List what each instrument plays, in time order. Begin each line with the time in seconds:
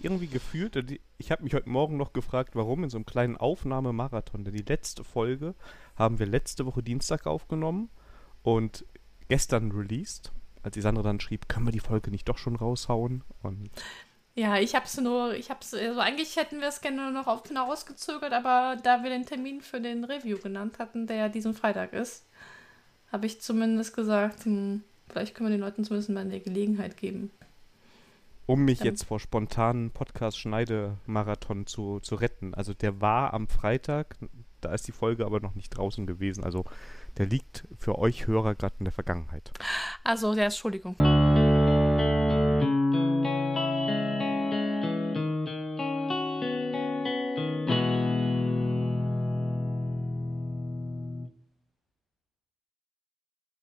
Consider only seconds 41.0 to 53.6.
Already playing: fingered electric bass D2, clean electric guitar D3 D4
41.05 clean electric guitar F#4
41.36 clean electric guitar A3
41.68 clean electric guitar D4
41.99 clean electric guitar A3
42.30 clean electric guitar D3
42.62 clean electric guitar C#3
42.94 clean electric guitar E3
43.25 clean electric guitar C#4
43.56 clean electric guitar E4
43.88 clean electric guitar G#3
44.20 clean electric guitar C#4
44.52 clean electric guitar G#3
44.83 clean electric guitar E3
45.16 clean electric guitar D#3
45.47 clean electric guitar D#3
45.79 clean electric guitar C#4
46.10 clean electric guitar F#4
46.42 clean electric guitar B3
46.74 clean electric guitar C#4
47.05 clean electric guitar B3
47.37 clean electric guitar D#3
47.67 clean electric guitar E2 B2 E3 G#3 B3
47.72 clean electric guitar F#4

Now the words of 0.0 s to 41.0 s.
irgendwie gefühlt, äh, ich habe mich heute Morgen noch gefragt, warum in so einem kleinen Aufnahmemarathon, denn die letzte Folge haben wir letzte Woche Dienstag aufgenommen und gestern released, als die Sandra dann schrieb, können wir die Folge nicht doch schon raushauen? Und ja, ich habe es nur, ich habe es, also eigentlich hätten wir es gerne noch auf hinausgezögert, aber da wir den Termin für den Review genannt hatten, der ja diesen Freitag ist, habe ich zumindest gesagt, hm, vielleicht können wir den Leuten zumindest mal eine Gelegenheit geben. Um mich jetzt vor spontanen Podcast-Schneidemarathon zu, zu retten. Also der war am Freitag, da ist die Folge aber noch nicht draußen gewesen. Also der liegt für euch Hörer gerade in der Vergangenheit. Also, ja, Entschuldigung,